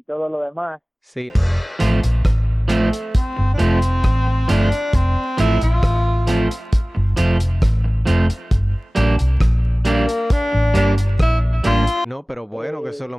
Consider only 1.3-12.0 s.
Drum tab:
CC |x---------------|----------------|----------------|
HH |--xxx-xxx-xxx-xx|x-xxx-xxx-xxx-xx|x-xxx-xxx-xxx-xx|
SD |----r-------r---|----r-------r---|----r-------r---|
BD |o---o---o---o---|o---o---o---o---|o---o---o---o---|